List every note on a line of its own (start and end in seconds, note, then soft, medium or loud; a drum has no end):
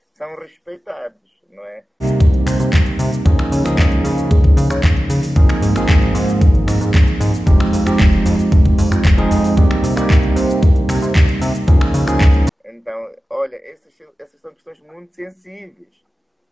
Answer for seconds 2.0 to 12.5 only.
2.00 2.22 C3 loud
2.00 3.22 G3 medium
2.00 3.22 A#3 medium
2.00 3.23 C4 medium
2.00 3.23 D#4 medium
2.00 3.23 G4 medium
2.07 closed hi-hat soft
2.07 shaker soft
2.20 2.43 C2 loud
2.20 kick loud
2.20 closed hi-hat medium
2.20 shaker soft
2.34 closed hi-hat soft
2.46 2.58 C3 loud
2.46 finger snap medium
2.46 open hi-hat loud
2.46 shaker medium
2.60 2.71 C3 medium
2.60 closed hi-hat soft
2.60 shaker soft
2.73 2.84 C2 medium
2.73 kick loud
2.73 clap loud
2.73 closed hi-hat medium
2.73 shaker soft
2.86 closed hi-hat soft
2.99 3.10 C3 loud
2.99 open hi-hat loud
2.99 shaker medium
3.13 closed hi-hat soft
3.13 shaker soft
3.25 3.37 C#2 loud
3.25 3.62 F3 medium
3.25 3.62 A#3 medium
3.25 3.62 C#4 medium
3.25 3.62 D#4 medium
3.25 3.62 G#4 medium
3.25 kick loud
3.25 closed hi-hat medium
3.25 shaker soft
3.39 finger snap medium
3.39 closed hi-hat soft
3.52 3.63 C#3 medium
3.52 open hi-hat loud
3.52 shaker medium
3.64 3.76 C#2 soft
3.64 5.33 F3 medium
3.64 5.33 A#3 medium
3.64 5.33 C#4 medium
3.64 5.33 D#4 medium
3.64 5.34 G#4 medium
3.64 finger snap medium
3.64 closed hi-hat soft
3.64 shaker soft
3.78 4.01 C#2 medium
3.78 kick loud
3.78 clap loud
3.78 closed hi-hat medium
3.78 shaker soft
3.92 closed hi-hat soft
4.04 4.32 C#3 loud
4.04 open hi-hat loud
4.04 shaker medium
4.18 closed hi-hat soft
4.18 shaker soft
4.31 4.53 C#2 loud
4.31 kick loud
4.31 closed hi-hat medium
4.31 shaker soft
4.44 kick medium
4.44 closed hi-hat soft
4.57 4.68 C#3 loud
4.57 open hi-hat loud
4.57 shaker medium
4.70 4.82 C#3 medium
4.70 finger snap medium
4.70 closed hi-hat soft
4.70 shaker soft
4.83 4.95 C#2 medium
4.83 kick loud
4.83 clap loud
4.83 closed hi-hat medium
4.83 shaker soft
4.97 closed hi-hat soft
5.10 5.21 C#3 medium
5.10 open hi-hat loud
5.10 shaker medium
5.23 open hi-hat medium
5.23 shaker soft
5.36 5.47 G#1 loud
5.36 5.73 F3 medium
5.36 5.73 A#3 medium
5.36 5.73 C4 medium
5.36 5.73 D#4 medium
5.36 5.73 G#4 medium
5.36 kick loud
5.36 closed hi-hat medium
5.36 shaker soft
5.49 finger snap medium
5.49 closed hi-hat soft
5.62 5.74 G#2 medium
5.62 open hi-hat loud
5.62 shaker medium
5.75 5.86 G#1 soft
5.75 7.43 F3 medium
5.75 7.44 A#3 medium
5.75 7.44 C4 medium
5.75 7.44 D#4 medium
5.75 7.44 G#4 medium
5.75 finger snap medium
5.75 closed hi-hat soft
5.75 shaker soft
5.89 6.11 G#1 medium
5.89 kick loud
5.89 clap loud
5.89 closed hi-hat medium
5.89 shaker soft
6.02 closed hi-hat soft
6.15 6.43 G#2 loud
6.15 open hi-hat loud
6.15 shaker medium
6.29 closed hi-hat soft
6.29 shaker soft
6.41 6.64 G#1 loud
6.41 kick loud
6.41 closed hi-hat medium
6.41 shaker soft
6.55 closed hi-hat soft
6.67 6.79 G#2 medium
6.67 finger snap medium
6.67 open hi-hat loud
6.67 shaker medium
6.81 6.92 G#2 medium
6.81 closed hi-hat soft
6.81 shaker soft
6.94 7.05 G#1 medium
6.94 kick loud
6.94 clap loud
6.94 closed hi-hat medium
6.94 shaker soft
7.08 closed hi-hat soft
7.20 7.32 G#2 loud
7.20 open hi-hat loud
7.20 shaker medium
7.34 closed hi-hat soft
7.34 shaker soft
7.46 7.58 F1 loud
7.46 7.83 F3 medium
7.46 7.83 G#3 medium
7.46 7.83 C4 medium
7.46 7.83 D#4 medium
7.46 7.83 G4 medium
7.46 kick loud
7.46 closed hi-hat medium
7.46 shaker soft
7.60 finger snap medium
7.60 closed hi-hat soft
7.73 7.84 F2 medium
7.73 open hi-hat loud
7.73 shaker medium
7.85 7.97 F1 soft
7.85 9.15 F3 medium
7.85 9.15 G#3 medium
7.85 9.15 C4 medium
7.85 9.16 D#4 medium
7.85 9.16 G4 medium
7.85 finger snap medium
7.85 closed hi-hat soft
7.85 shaker soft
7.99 8.22 F1 medium
7.99 kick loud
7.99 clap loud
7.99 closed hi-hat medium
7.99 shaker soft
8.13 closed hi-hat soft
8.26 8.37 F2 loud
8.26 open hi-hat loud
8.26 shaker medium
8.39 closed hi-hat soft
8.39 shaker soft
8.52 8.74 F1 medium
8.52 kick loud
8.52 closed hi-hat medium
8.52 shaker soft
8.65 kick medium
8.65 closed hi-hat soft
8.78 8.90 F2 loud
8.78 open hi-hat loud
8.78 shaker medium
8.92 9.03 F2 medium
8.92 finger snap medium
8.92 shaker soft
9.05 9.27 F1 medium
9.05 kick loud
9.05 clap loud
9.05 closed hi-hat medium
9.05 shaker soft
9.17 9.54 F3 medium
9.17 9.54 G#3 medium
9.17 9.54 C4 medium
9.17 9.54 D#4 medium
9.17 9.54 G#4 loud
9.17 closed hi-hat soft
9.31 9.53 F2 medium
9.31 open hi-hat loud
9.31 shaker medium
9.44 open hi-hat medium
9.44 shaker soft
9.57 9.69 C2 loud
9.57 9.94 G3 medium
9.57 9.94 A#3 medium
9.57 9.94 C4 medium
9.57 9.94 D#4 medium
9.57 9.94 G4 medium
9.57 kick loud
9.57 closed hi-hat medium
9.57 shaker soft
9.71 finger snap medium
9.71 closed hi-hat soft
9.84 9.95 C3 medium
9.84 open hi-hat loud
9.84 shaker medium
9.96 10.07 C2 soft
9.96 11.64 G3 medium
9.96 11.64 A#3 medium
9.96 11.65 C4 medium
9.96 11.65 D#4 medium
9.96 11.65 G4 medium
9.96 finger snap medium
9.96 closed hi-hat soft
9.96 shaker soft
10.10 10.32 C2 loud
10.10 kick loud
10.10 clap loud
10.10 closed hi-hat medium
10.10 shaker soft
10.23 closed hi-hat soft
10.36 10.64 C3 loud
10.36 open hi-hat loud
10.36 shaker medium
10.50 closed hi-hat soft
10.50 shaker soft
10.63 10.85 C2 loud
10.63 kick loud
10.63 closed hi-hat medium
10.63 shaker soft
10.76 closed hi-hat soft
10.89 11.00 C3 medium
10.89 finger snap medium
10.89 open hi-hat loud
10.89 shaker medium
11.02 11.13 C3 medium
11.02 closed hi-hat soft
11.02 shaker soft
11.15 11.27 C2 medium
11.15 kick loud
11.15 clap loud
11.15 closed hi-hat medium
11.15 shaker soft
11.29 closed hi-hat soft
11.41 11.53 C3 loud
11.41 open hi-hat loud
11.41 shaker medium
11.55 closed hi-hat soft
11.55 shaker soft
11.67 11.79 C#2 loud
11.67 12.04 F3 medium
11.67 12.04 A#3 medium
11.67 12.04 C#4 medium
11.67 12.04 D#4 medium
11.67 12.04 G#4 medium
11.67 kick loud
11.67 closed hi-hat medium
11.67 shaker soft
11.81 finger snap medium
11.81 closed hi-hat soft
11.94 12.05 C#3 medium
11.94 open hi-hat loud
11.94 shaker medium
12.06 12.18 C#2 soft
12.06 12.49 F3 medium
12.06 12.49 A#3 medium
12.06 12.49 C#4 medium
12.06 12.49 D#4 medium
12.06 12.49 G#4 medium
12.06 finger snap medium
12.06 closed hi-hat soft
12.06 shaker soft
12.21 12.43 C#2 medium
12.21 kick loud
12.21 clap loud
12.21 closed hi-hat medium
12.21 shaker soft
12.34 closed hi-hat soft